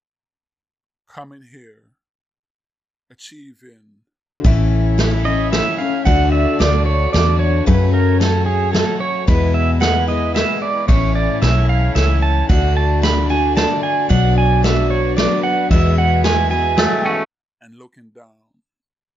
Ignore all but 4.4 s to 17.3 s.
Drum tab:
RD |x-x-x-|x-x-x-|x-x-x-|x-x-x-|
SD |--o-o-|--o-o-|--o-o-|--o-o-|
BD |o-----|o-----|o-----|o-----|

RD |x-x-x-|x-x-x-|x-x-x-|x-x-x-|
SD |--o-o-|--o-o-|--o-o-|--o-o-|
BD |o-----|o-----|o-----|o-----|